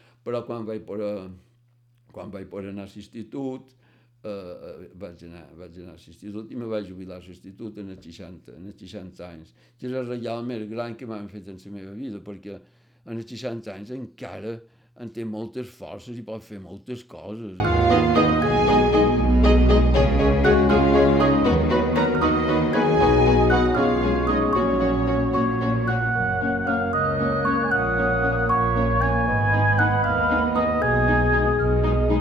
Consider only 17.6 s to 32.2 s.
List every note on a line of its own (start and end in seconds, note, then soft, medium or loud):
17.63 18.29 D#2 medium
17.63 18.30 D#2 medium
17.63 18.18 F4 loud
17.63 18.15 F5 medium
17.63 18.13 F6 loud
17.89 17.99 B3 medium
17.89 17.98 B3 medium
17.89 18.00 B3 medium
17.89 17.99 D#4 medium
17.89 17.98 D#4 medium
17.89 17.99 G#4 medium
17.89 17.98 D#5 medium
17.89 18.00 D#5 medium
18.15 18.25 B3 medium
18.15 18.24 B3 medium
18.15 18.26 B3 medium
18.15 18.25 D#4 medium
18.15 18.42 D#4 medium
18.15 18.24 D#4 medium
18.15 18.24 G#4 medium
18.15 18.23 D#5 medium
18.15 18.42 D#5 medium
18.15 18.26 D#5 medium
18.15 18.40 D#6 loud
18.42 19.06 B1 medium
18.42 19.06 B2 medium
18.42 19.17 G#4 loud
18.42 19.16 G#5 loud
18.42 19.18 G#5 loud
18.42 19.14 G#6 loud
18.67 18.77 G#3 medium
18.67 18.76 G#3 medium
18.67 18.77 D#4 medium
18.67 18.76 D#4 medium
18.67 18.76 G#4 medium
18.67 18.75 D#5 medium
18.67 18.77 D#5 medium
18.93 19.01 G#3 medium
18.93 19.02 G#3 medium
18.93 19.01 D#4 medium
18.93 19.02 D#4 medium
18.93 19.01 G#4 medium
18.93 19.01 D#5 medium
18.93 19.03 D#5 medium
19.18 19.82 B1 medium
19.18 19.82 B2 loud
19.43 19.52 G#3 medium
19.43 19.53 G#3 medium
19.43 19.52 G#3 medium
19.43 19.53 D#4 medium
19.43 19.52 D#4 medium
19.43 19.52 G#4 medium
19.43 19.51 D#5 medium
19.43 19.54 D#5 medium
19.69 19.78 G#3 medium
19.69 19.77 G#3 medium
19.69 19.78 D#4 medium
19.69 19.77 G#4 medium
19.69 19.77 D#5 medium
19.69 19.79 D#5 medium
19.94 20.61 C#2 loud
19.94 20.61 C#3 loud
19.94 21.42 G#3 medium
19.94 20.03 G#3 medium
19.94 21.42 C#4 medium
19.94 20.02 G#4 medium
19.94 20.03 G#4 medium
19.94 20.02 C#5 medium
20.19 20.28 G#3 medium
20.19 20.27 G#3 medium
20.19 20.27 G#4 medium
20.19 20.27 C#5 medium
20.19 20.29 C#5 medium
20.44 20.53 G#3 medium
20.44 20.68 F#4 loud
20.44 20.52 G#4 medium
20.44 20.53 G#4 medium
20.44 20.52 C#5 medium
20.44 20.54 C#5 medium
20.44 20.52 F#5 loud
20.44 20.51 F#5 medium
20.44 20.68 F#6 loud
20.69 21.36 C#2 medium
20.69 21.36 C#3 medium
20.69 20.78 G#3 medium
20.69 21.21 F4 medium
20.69 20.77 G#4 medium
20.69 20.78 G#4 medium
20.69 20.77 C#5 medium
20.69 21.19 F5 medium
20.69 21.17 F6 medium
20.94 21.04 G#3 medium
20.94 21.03 G#3 medium
20.94 21.02 G#4 medium
20.94 21.03 G#4 medium
20.94 21.02 C#5 medium
20.94 21.04 C#5 medium
21.19 21.29 G#3 medium
21.19 21.28 G#3 medium
21.19 21.45 D#4 medium
21.19 21.27 G#4 medium
21.19 21.28 G#4 medium
21.19 21.28 C#5 medium
21.19 21.29 C#5 medium
21.19 21.45 D#5 medium
21.19 21.26 D#5 medium
21.19 21.44 D#6 medium
21.45 22.13 D#2 medium
21.45 22.13 D#3 medium
21.45 23.73 F#3 medium
21.45 23.00 B3 medium
21.45 21.54 B3 medium
21.45 21.54 D#4 medium
21.45 21.53 F#4 medium
21.45 21.53 B4 medium
21.70 21.80 F#3 medium
21.70 21.79 B3 medium
21.70 21.79 D#4 medium
21.70 21.78 F#4 medium
21.70 21.78 B4 medium
21.70 21.80 B4 medium
21.95 22.06 F#3 medium
21.95 22.04 B3 medium
21.95 22.04 D#4 medium
21.95 22.03 F#4 medium
21.95 22.20 A#4 medium
21.95 22.03 B4 medium
21.95 22.05 B4 medium
21.95 22.02 A#5 medium
21.95 22.04 A#5 medium
21.95 22.13 A#6 loud
22.15 22.22 F6 medium
22.21 22.91 D#2 medium
22.21 22.91 D#3 medium
22.21 22.30 B3 medium
22.21 22.30 D#4 medium
22.21 22.73 D#4 medium
22.21 22.29 F#4 medium
22.21 22.29 B4 medium
22.21 22.73 D#5 medium
22.21 22.70 D#6 medium
22.47 22.58 F#3 medium
22.47 22.56 B3 medium
22.47 22.57 D#4 medium
22.47 22.56 F#4 medium
22.47 22.55 B4 medium
22.47 22.58 B4 medium
22.73 22.84 F#3 medium
22.73 22.83 B3 medium
22.73 22.83 D#4 medium
22.73 22.81 F#4 medium
22.73 23.49 G#4 loud
22.73 22.82 B4 medium
22.73 22.84 B4 medium
22.73 23.49 G#5 loud
22.73 23.50 G#5 loud
22.73 23.47 G#6 loud
23.00 23.67 B1 medium
23.00 23.68 B2 medium
23.00 23.73 F#3 medium
23.00 23.08 B3 medium
23.00 23.75 D#4 medium
23.00 23.08 D#4 medium
23.00 23.08 F#4 medium
23.00 23.08 B4 medium
23.00 23.78 D#5 medium
23.25 23.34 B3 medium
23.25 23.34 D#4 medium
23.25 23.34 F#4 medium
23.25 23.33 B4 medium
23.50 23.60 B3 medium
23.50 23.59 D#4 medium
23.50 23.58 F#4 medium
23.50 23.78 F#4 medium
23.50 23.58 B4 medium
23.50 23.76 F#5 medium
23.50 23.57 F#5 medium
23.50 23.74 F#6 medium
23.75 24.45 B1 medium
23.75 24.46 B2 medium
23.75 23.85 G#3 medium
23.75 24.57 G#3 medium
23.75 24.56 G#3 medium
23.75 23.85 C#4 medium
23.75 25.89 C#4 medium
23.75 24.27 F4 medium
23.75 23.84 G#4 medium
23.75 23.84 C#5 medium
23.75 24.55 C#5 medium
23.75 24.27 F5 medium
23.75 24.28 F5 medium
23.75 24.24 F6 medium
24.02 24.11 G#3 medium
24.02 24.11 C#4 medium
24.02 24.10 G#4 medium
24.02 24.10 C#5 medium
24.27 24.37 G#3 soft
24.27 24.36 C#4 soft
24.27 24.54 D#4 medium
24.27 24.36 G#4 medium
24.27 24.36 C#5 medium
24.27 24.36 D#5 medium
24.27 24.35 D#5 medium
24.27 24.52 D#6 medium
24.53 25.25 A#1 medium
24.53 25.25 A#2 medium
24.53 25.86 F#3 medium
24.53 25.89 F#3 medium
24.53 24.63 A#3 medium
24.53 24.63 C#4 medium
24.53 25.33 C#4 medium
24.53 24.63 F#4 medium
24.53 24.62 C#5 medium
24.53 25.33 C#5 medium
24.53 25.29 C#6 medium
24.80 24.89 A#3 soft
24.80 24.89 C#4 soft
24.80 24.88 F#4 soft
24.80 24.89 C#5 soft
25.07 25.15 A#3 soft
25.07 25.16 C#4 soft
25.07 25.15 F#4 soft
25.07 25.15 C#5 soft
25.33 26.06 A#1 medium
25.33 26.06 A#2 medium
25.33 25.43 A#3 soft
25.33 25.43 C#4 medium
25.33 25.41 F#4 soft
25.33 25.41 C#5 medium
25.33 25.85 C#5 medium
25.33 25.85 C#6 medium
25.61 25.70 A#3 soft
25.61 25.70 C#4 soft
25.61 25.69 F#4 soft
25.61 25.69 C#5 medium
25.88 25.97 A#3 soft
25.88 25.97 C#4 soft
25.88 25.96 F#4 soft
25.88 25.96 C#5 soft
25.88 26.69 F#5 medium
25.88 26.63 F#6 medium
26.15 26.80 F#1 medium
26.15 26.80 F#2 medium
26.15 29.23 A#3 medium
26.15 29.24 C#5 medium
26.41 26.50 A#3 soft
26.41 26.49 A#3 soft
26.41 26.50 C#4 soft
26.41 26.49 C#4 soft
26.41 26.49 C#5 soft
26.67 26.77 A#3 soft
26.67 26.76 A#3 medium
26.67 26.75 C#4 soft
26.67 26.76 C#4 soft
26.67 26.75 C#5 soft
26.67 26.93 F5 medium
26.67 26.91 F6 medium
26.93 27.59 C#2 medium
26.93 27.47 D#5 medium
26.93 27.42 D#6 medium
26.93 27.68 F#6 medium
27.19 27.28 A#3 soft
27.19 27.27 A#3 soft
27.19 27.28 C#4 soft
27.19 27.27 C#4 soft
27.19 27.27 C#5 soft
27.45 27.53 A#3 soft
27.45 27.55 A#3 soft
27.45 27.54 C#4 medium
27.45 27.56 C#4 soft
27.45 27.66 C#5 medium
27.45 27.54 C#5 soft
27.45 27.70 C#6 medium
27.64 27.73 G#5 medium
27.71 28.36 A#1 medium
27.71 28.37 A#2 medium
27.71 28.49 F#5 medium
27.71 28.50 D#6 medium
27.71 28.45 F#6 medium
27.98 28.06 A#3 soft
27.98 28.07 A#3 soft
27.98 28.06 C#4 medium
27.98 28.07 C#4 medium
27.98 28.06 C#5 soft
28.23 28.31 A#3 soft
28.23 28.33 A#3 medium
28.23 28.31 C#4 soft
28.23 28.33 C#4 medium
28.23 28.32 C#5 soft
28.49 29.15 A#1 medium
28.49 29.15 A#2 medium
28.49 29.03 C#5 medium
28.49 28.98 C#6 medium
28.49 29.27 C#6 medium
28.76 28.84 A#3 medium
28.76 28.86 A#3 medium
28.76 28.84 C#4 medium
28.76 28.86 C#4 medium
28.76 28.84 C#5 medium
29.01 29.10 A#3 soft
29.01 29.11 A#3 medium
29.01 29.09 C#4 medium
29.01 29.11 C#4 soft
29.01 29.10 C#5 medium
29.01 29.80 G#5 medium
29.01 29.74 G#6 medium
29.27 29.91 G#1 medium
29.27 29.91 G#2 medium
29.27 30.83 B3 medium
29.27 32.21 D#5 medium
29.27 30.51 B5 medium
29.52 29.61 B3 medium
29.52 29.61 B3 soft
29.52 29.60 D#4 medium
29.52 29.62 D#4 medium
29.52 29.61 G#4 soft
29.78 29.88 B3 medium
29.78 29.87 B3 medium
29.78 29.86 D#4 soft
29.78 29.87 D#4 soft
29.78 29.87 G#4 medium
29.78 30.03 F#5 medium
29.78 30.02 F#6 medium
30.04 30.69 D#2 medium
30.04 30.40 F5 medium
30.04 30.52 F6 medium
30.29 30.39 B3 medium
30.29 30.38 B3 medium
30.29 30.39 D#4 medium
30.29 30.38 D#4 medium
30.29 30.38 G#4 medium
30.55 30.66 B3 medium
30.55 30.64 B3 medium
30.55 30.63 D#4 medium
30.55 30.65 D#4 medium
30.55 30.64 G#4 medium
30.55 30.84 D#5 medium
30.55 30.80 D#6 medium
30.82 31.46 B1 medium
30.82 31.46 B2 medium
30.82 32.21 G#3 medium
30.82 31.59 G#5 medium
30.82 31.57 D#6 medium
30.82 31.54 G#6 medium
31.07 31.16 G#3 medium
31.07 31.17 G#3 medium
31.07 31.15 D#4 medium
31.07 31.17 D#4 medium
31.07 31.17 G#4 medium
31.32 31.41 G#3 medium
31.32 31.43 G#3 medium
31.32 31.40 D#4 medium
31.32 31.43 D#4 medium
31.32 31.42 G#4 medium
31.58 32.21 B1 medium
31.58 32.21 B2 medium
31.58 31.64 F6 medium
31.83 31.91 G#3 medium
31.83 31.93 G#3 medium
31.83 31.91 D#4 medium
31.83 31.93 D#4 medium
31.83 31.92 G#4 medium
31.83 31.90 D#6 medium
32.08 32.18 G#3 medium
32.08 32.16 G#3 medium
32.08 32.17 D#4 medium
32.08 32.18 G#4 medium
32.08 32.15 B5 medium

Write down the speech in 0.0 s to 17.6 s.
Però quan vaig per, quan vaig per anar a l'institut, eh, vaig, anar, vaig anar a l'institut i me vaig jubilar a l'institut en els 60, en els 60 anys, que és el regal més gran que m'han fet en la meva vida, perquè en els 60 anys encara en té moltes forces i pot fer moltes coses.